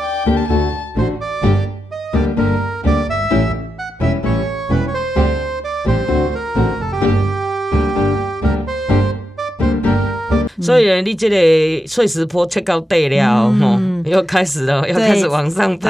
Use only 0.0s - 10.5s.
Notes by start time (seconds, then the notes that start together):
Already playing: D5
0.02 G5
0.26 D2 D3 A#3 D4 G4
0.37 A5
0.48 D2 D3 A3 D4 F#4 A5
0.96 A1 D3 A3 D4 F#4 C5
1.21 D5
1.43 G1 D3 G3 A#3 D4 G4
1.92 D#5
2.13 D2 D3 G3 A#3 D4 G4 D5
2.37 G1 D3 G3 A#3 D4 G4 A#4
2.84 D2 D3 G3 A#3 D4 G4 D5
3.08 G1 E5
3.30 A1 E3 G3 A3 C#4 E4 G4
3.79 F#5
4.00 E1 E3 G3 A3 C#4 E4 G4 E5
4.23 A1 E3 G3 A3 C#4 E4 G4 C#5
4.70 E1 E3 G3 A3 C#4 E4 G4 B4
4.88 C#5
4.94 C5
5.15 D2 D3 G3 C4 D4 G4
5.64 D5
5.85 A1 D3 G3 C4 D4 G4 C5
6.07 D2 D3 A3 C4 D4 F#4
6.35 A#4
6.55 A1 D3 A3 C4 D4 F#4
6.79 F1 A4
6.92 G4
7.01 G1 D3 G3 A#3 D4 G4
7.71 D2 D3 G3 A#3 D4 G4
7.95 G1 D3 G3 A#3 D4 G4
8.42 D2 D3 G3 A#3 D4 G4 A#4
8.67 C5
8.89 G1 D3 G3 A#3 D4 G4
9.38 D5
9.59 D2 D3 G3 A#3 D4 G4 C5
9.83 G1 D3 G3 A#3 D4 G4 A#4
10.30 D2 D3 G3 A#3 D4 G4 D5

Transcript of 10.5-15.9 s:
所以呢，你这个碎石坡切到底了，嗯又开始了，要开始往上爬。